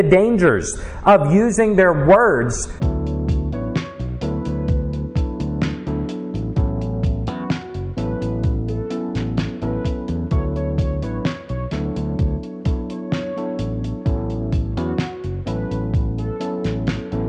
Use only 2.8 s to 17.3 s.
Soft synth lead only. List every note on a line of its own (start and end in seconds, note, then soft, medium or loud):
3.53 3.67 C#5 medium
3.75 3.91 C#5 medium
4.22 5.16 B4 loud
7.28 7.84 F#4 loud
7.97 8.54 B4 medium
8.69 9.24 A4 medium
9.62 10.18 B4 medium
10.31 10.47 C#5 medium
10.56 10.70 C#5 medium
10.78 10.94 C#5 medium
11.03 11.17 C#5 medium
11.25 11.41 C#5 medium
11.49 11.64 C#5 medium
12.90 14.16 C#5 loud
14.78 15.33 F#4 loud
15.47 16.04 B4 medium
16.19 16.74 A4 loud